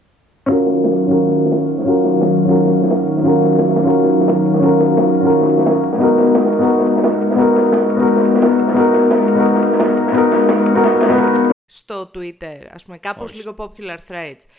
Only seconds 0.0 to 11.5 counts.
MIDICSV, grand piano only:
0, 0, Header, 1, 2, 480
1, 0, Start_track
1, 0, Key_signature, -6, "minor"
1, 0, Tempo, 344828
1, 683, Time_signature, 4, 2, 24, 8
1, 16040, End_track
2, 0, Start_track
2, 0, Title_t, "Grand piano"
2, 0, Program_c, 0, 0
2, 643, Note_on_c, 0, 61, 75
2, 669, Note_on_c, 0, 65, 73
2, 696, Note_on_c, 0, 66, 72
2, 723, Note_on_c, 0, 70, 85
2, 965, Control_c, 0, 64, 127
2, 1466, Note_off_c, 0, 61, 0
2, 1487, Note_on_c, 0, 61, 71
2, 1493, Note_off_c, 0, 65, 0
2, 1506, Note_off_c, 0, 66, 0
2, 1513, Note_on_c, 0, 65, 60
2, 1520, Note_off_c, 0, 70, 0
2, 1540, Note_on_c, 0, 66, 63
2, 1567, Note_on_c, 0, 70, 80
2, 2541, Note_off_c, 0, 61, 0
2, 2562, Note_on_c, 0, 61, 76
2, 2567, Note_off_c, 0, 65, 0
2, 2581, Note_off_c, 0, 66, 0
2, 2588, Note_on_c, 0, 65, 74
2, 2595, Note_off_c, 0, 70, 0
2, 2615, Note_on_c, 0, 66, 71
2, 2641, Note_on_c, 0, 70, 83
2, 3389, Note_off_c, 0, 61, 0
2, 3410, Note_on_c, 0, 61, 72
2, 3412, Note_off_c, 0, 65, 0
2, 3426, Note_off_c, 0, 66, 0
2, 3438, Note_on_c, 0, 65, 65
2, 3439, Note_off_c, 0, 70, 0
2, 3464, Note_on_c, 0, 66, 65
2, 3491, Note_on_c, 0, 70, 77
2, 4460, Note_off_c, 0, 61, 0
2, 4481, Note_on_c, 0, 61, 80
2, 4487, Note_off_c, 0, 65, 0
2, 4503, Note_off_c, 0, 66, 0
2, 4508, Note_on_c, 0, 65, 73
2, 4517, Note_off_c, 0, 70, 0
2, 4533, Note_on_c, 0, 66, 72
2, 4560, Note_on_c, 0, 70, 86
2, 5306, Note_off_c, 0, 61, 0
2, 5327, Note_on_c, 0, 61, 73
2, 5331, Note_off_c, 0, 65, 0
2, 5345, Note_off_c, 0, 66, 0
2, 5352, Note_on_c, 0, 65, 67
2, 5358, Note_off_c, 0, 70, 0
2, 5380, Note_on_c, 0, 66, 65
2, 5407, Note_on_c, 0, 70, 79
2, 6377, Note_off_c, 0, 61, 0
2, 6398, Note_on_c, 0, 61, 80
2, 6404, Note_off_c, 0, 65, 0
2, 6421, Note_off_c, 0, 66, 0
2, 6425, Note_on_c, 0, 65, 71
2, 6434, Note_off_c, 0, 70, 0
2, 6450, Note_on_c, 0, 66, 71
2, 6477, Note_on_c, 0, 70, 85
2, 7226, Note_off_c, 0, 61, 0
2, 7247, Note_on_c, 0, 61, 69
2, 7251, Note_off_c, 0, 65, 0
2, 7263, Note_off_c, 0, 66, 0
2, 7274, Note_on_c, 0, 65, 65
2, 7277, Note_off_c, 0, 70, 0
2, 7300, Note_on_c, 0, 66, 64
2, 7326, Note_on_c, 0, 70, 80
2, 8088, Note_off_c, 0, 61, 0
2, 8102, Note_off_c, 0, 65, 0
2, 8115, Note_off_c, 0, 66, 0
2, 8128, Note_off_c, 0, 70, 0
2, 8144, Control_c, 0, 64, 0
2, 8319, Note_on_c, 0, 59, 75
2, 8345, Note_on_c, 0, 63, 72
2, 8372, Note_on_c, 0, 66, 71
2, 8391, Control_c, 0, 64, 127
2, 8397, Note_on_c, 0, 70, 87
2, 9144, Note_off_c, 0, 59, 0
2, 9165, Note_on_c, 0, 59, 74
2, 9171, Note_off_c, 0, 63, 0
2, 9184, Note_off_c, 0, 66, 0
2, 9193, Note_on_c, 0, 63, 63
2, 9197, Note_off_c, 0, 70, 0
2, 9218, Note_on_c, 0, 66, 64
2, 9246, Note_on_c, 0, 70, 74
2, 10219, Note_off_c, 0, 59, 0
2, 10240, Note_on_c, 0, 59, 81
2, 10247, Note_off_c, 0, 63, 0
2, 10260, Note_off_c, 0, 66, 0
2, 10268, Note_on_c, 0, 63, 73
2, 10274, Note_off_c, 0, 70, 0
2, 10294, Note_on_c, 0, 66, 70
2, 10319, Note_on_c, 0, 70, 83
2, 11067, Note_off_c, 0, 59, 0
2, 11088, Note_on_c, 0, 59, 72
2, 11092, Note_off_c, 0, 63, 0
2, 11105, Note_off_c, 0, 66, 0
2, 11114, Note_on_c, 0, 63, 65
2, 11118, Note_off_c, 0, 70, 0
2, 11140, Note_on_c, 0, 66, 65
2, 11168, Note_on_c, 0, 70, 80
2, 12141, Note_off_c, 0, 59, 0
2, 12162, Note_on_c, 0, 59, 80
2, 12168, Note_off_c, 0, 63, 0
2, 12181, Note_off_c, 0, 66, 0
2, 12188, Note_on_c, 0, 63, 73
2, 12195, Note_off_c, 0, 70, 0
2, 12215, Note_on_c, 0, 66, 74
2, 12243, Note_on_c, 0, 70, 91
2, 12989, Note_off_c, 0, 59, 0
2, 13010, Note_on_c, 0, 59, 73
2, 13012, Note_off_c, 0, 63, 0
2, 13026, Note_off_c, 0, 66, 0
2, 13036, Note_on_c, 0, 63, 65
2, 13040, Note_off_c, 0, 70, 0
2, 13062, Note_on_c, 0, 66, 66
2, 13089, Note_on_c, 0, 70, 78
2, 14061, Note_off_c, 0, 59, 0
2, 14082, Note_on_c, 0, 59, 80
2, 14086, Note_off_c, 0, 63, 0
2, 14102, Note_off_c, 0, 66, 0
2, 14107, Note_on_c, 0, 63, 76
2, 14115, Note_off_c, 0, 70, 0
2, 14135, Note_on_c, 0, 66, 71
2, 14159, Note_on_c, 0, 70, 88
2, 14919, Note_off_c, 0, 59, 0
2, 14932, Note_off_c, 0, 63, 0
2, 14946, Note_off_c, 0, 66, 0
2, 14949, Note_on_c, 0, 59, 70
2, 14958, Note_off_c, 0, 70, 0
2, 14962, Note_on_c, 0, 63, 65
2, 14976, Note_on_c, 0, 66, 67
2, 14989, Note_on_c, 0, 70, 78
2, 15407, Note_off_c, 0, 59, 0
2, 15419, Note_off_c, 0, 63, 0
2, 15428, Note_off_c, 0, 66, 0
2, 15428, Note_on_c, 0, 59, 79
2, 15434, Note_off_c, 0, 70, 0
2, 15440, Note_on_c, 0, 63, 69
2, 15454, Note_on_c, 0, 66, 67
2, 15467, Note_on_c, 0, 71, 88
2, 15520, Note_off_c, 0, 59, 0
2, 15531, Note_off_c, 0, 63, 0
2, 15538, Note_off_c, 0, 66, 0
2, 15541, Note_on_c, 0, 59, 64
2, 15544, Note_off_c, 0, 71, 0
2, 15553, Note_on_c, 0, 63, 60
2, 15568, Note_on_c, 0, 66, 63
2, 15580, Note_on_c, 0, 70, 75
2, 16005, Note_off_c, 0, 59, 0
2, 16011, Note_off_c, 0, 63, 0
2, 16019, Note_off_c, 0, 66, 0
2, 16024, Note_off_c, 0, 70, 0
2, 16040, End_track
0, 0, End_of_file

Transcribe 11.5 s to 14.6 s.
στο Twitter, ας πούμε, κάπως Όχι. λίγο popular threads.